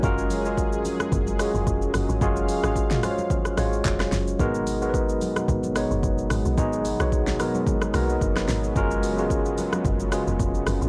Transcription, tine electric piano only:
X:1
M:4/4
L:1/16
Q:"Swing 16ths" 1/4=110
K:F#
V:1 name="Tine electric piano"
[G,CEFA]2 z [G,CEFG]6 z [G,CEFG]4- [G,CEFG] z | [G,CEFG]2 z [G,CEFG]2 z [G,CEF^Bc]3 z [G,CEFc]4- [G,CEFc] z | [G,B,DFA]2 z [G,B,DFAB]6 z [G,B,DFc]4- [G,B,DFc] z | [G,B,DFG]2 z [G,B,DFc]2 z [G,B,DFA]3 z [G,A,B,DFA]4- [G,A,B,DFA] z |
[G,CEFA]2 z [G,CEFG]6 z [G,CEFG]4- [G,CEFG] z |]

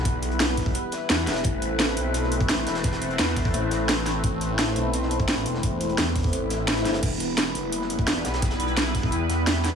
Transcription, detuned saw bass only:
X:1
M:4/4
L:1/8
Q:1/4=172
K:Ador
V:1 name="Detuned saw bass" clef=bass
B,,,2 B,,,2 z2 E,, E,,, | A,,,3 B,,,3 A,,, E,,,- | E,,,2 E,,2 A,,, A,,,3 | A,,,3 B,,,3 A,,, E,,,- |
E,,,2 E,,2 A,,,3 G,,, | E,,,3 F,,,3 E,,, B,,,- | B,,,2 B,,,2 E,, E,,3 |]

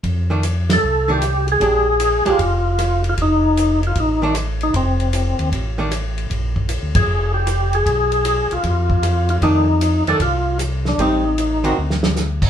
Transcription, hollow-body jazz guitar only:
X:1
M:4/4
L:1/8
Q:"Swing" 1/4=153
K:Fmix
V:1 name="Hollow-body jazz guitar"
z [E,A,D] z3 [E,A,D] z2 | [_A,DG] z2 [A,DG] z4 | z4 z [E,A,D] z2 | z4 z [E,A,D] z2 |
z8 | z8 | [E,A,D] z2 [E,A,D] z4 | [G,CE] z2 [D,C_GB] z4 |]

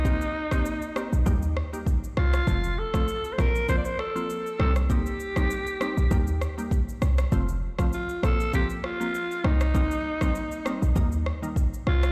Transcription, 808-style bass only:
X:1
M:4/4
L:1/16
Q:"Swing 16ths" 1/4=99
K:Cdor
V:1 name="808-style bass" clef=bass
C,,2 z4 z B,,, E,,3 z3 C,,2 | F,,,3 z3 B,,,4 z4 C,,2- | C,,2 z4 z B,,, E,,3 z3 C,,2 | F,,,3 z3 B,,,4 z4 C,,2- |
C,,2 z4 z B,,, E,,3 z3 C,,2 |]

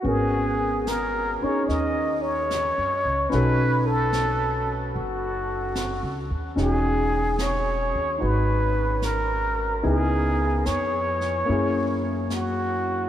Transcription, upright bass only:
X:1
M:4/4
L:1/8
Q:"Swing" 1/4=74
K:G#m
V:1 name="Upright bass" clef=bass
G,,,3 z D,,2- (3D,, F,, C,, | B,,,4 F,,,2- (3F,,, C,, D,, | E,,,3 D,, G,,,4 | C,,2 ^E,,2 F,,4 |]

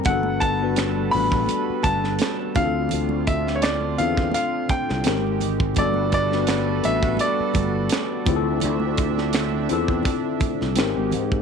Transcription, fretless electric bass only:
X:1
M:4/4
L:1/16
Q:"Swing 16ths" 1/4=84
K:G
V:1 name="Fretless electric bass" clef=bass
G,,,6 A,,,2 z2 G,,,2 z2 D,,2 | D,,6 E,,2 z3 C,, _A,,,4 | G,,,6 A,,,2 z2 G,,,2 z2 D,,2 | D,,6 E,,2 z3 C,, _A,,, A,,, _A,,2 |]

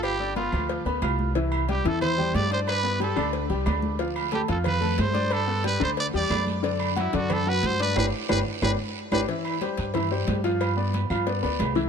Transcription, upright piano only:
X:1
M:4/4
L:1/8
Q:1/4=182
K:C
V:1 name="Upright piano"
[Fff'] [Ddd'] [B,Bb] [F,Ff]2 [B,Bb] [Fff']2 | [E,Ee]2 [G,Gg] [E,Ee]2 [G,Gg]2 [Ddd']- | [Ddd'] [B,Bb] [G,Gg] [D,Dd]2 [G,Gg] [Ddd']2 | [F,Ff]2 [A,Aa] [F,Ff]2 [A,Aa]2 [Ddd']- |
[Ddd'] [B,Bb] [G,Gg] [D,Dd]2 [G,Gg] [Ddd']2 | [D,Dd]2 [^F,^F^f] [D,Dd]2 [F,Ff]2 [Ddd'] | [DGB] z [DGB] z [DGB] z2 [DGB] | [E,Ee]2 [G,Gc]2 [E,Ee] [G,Gc]2 [F,Ff]- |
[F,Ff] [B,Bd]2 [F,Ff] [B,Bd] [B,Bd]2 [E,Ee] |]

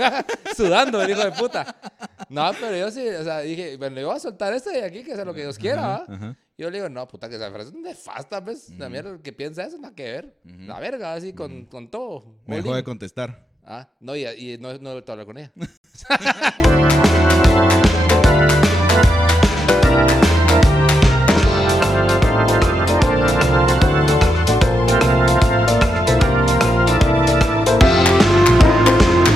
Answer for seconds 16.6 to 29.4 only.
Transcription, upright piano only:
X:1
M:4/4
L:1/8
Q:"Swing" 1/4=150
K:F
V:1 name="Upright piano"
[A,D^Fc]2 z4 z [A,DFc] | [G,DF=B]2 z4 z [G,DFB] | [G,C_E=EB]2 z4 z [G,CEB] | [G,EFA]2 z2 [A,_EFc] [A,EFc] z [A,EFd] |
[B,DAc]2 z2 [A,D^Fc] [A,DFA] z [A,DFd] | [B,FAc]2 z3 [B,FAd] z [B,FAc] | [B,FGc]2 z2 [B,EAd] [B,EAd] z [B,EAc] | [CFGAe]2 z2 [C_EFA_e] [CEFAc]2 z |]
V:2 name="Upright piano" clef=bass
D,3 z4 z | D,3 z4 z | C,3 z4 z | z4 A,,3 z |
B,,3 z D,3 z | B,,3 z4 z | C,3 z C,3 z | z4 A,,3 z |]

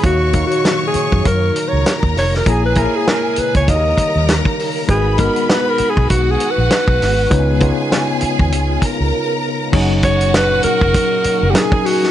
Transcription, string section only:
X:1
M:4/4
L:1/8
Q:"Swing 16ths" 1/4=99
K:F#
V:1 name="String section"
[cc']4- [cc'] [Aa]3 | [Gg]4 [Aa]4 | [B,b]4 [Ff]4 | [Gg]4- [Gg] [Aa]3 |
[Ff]6 [Gg]2 |]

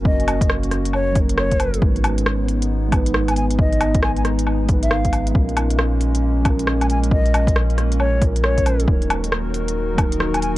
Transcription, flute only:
X:1
M:4/4
L:1/16
Q:"Swing 16ths" 1/4=136
K:Bbphr
V:1 name="Flute"
e4 z4 d2 z2 d4 | z12 z a a z | e4 a a z4 z f4 z | z12 z a a z |
e4 z4 d2 z2 d4 | z12 z a a z |]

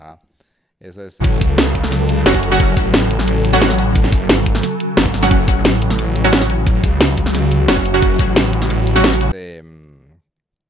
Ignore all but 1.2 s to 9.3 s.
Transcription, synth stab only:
X:1
M:4/4
L:1/16
Q:1/4=177
K:F#m
V:1 name="Synth stab"
[F,CF]12 [F,CF] z2 [F,CF] | z8 z3 [F,CF]4- [F,CF]- | [F,CF]12 z3 [F,CF] | z8 z3 [F,CF]4- [F,CF]- |
[F,CF]12 [F,CF] z2 [F,CF] | z8 z3 [F,CF]4- [F,CF] |]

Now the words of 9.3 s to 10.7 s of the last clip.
em,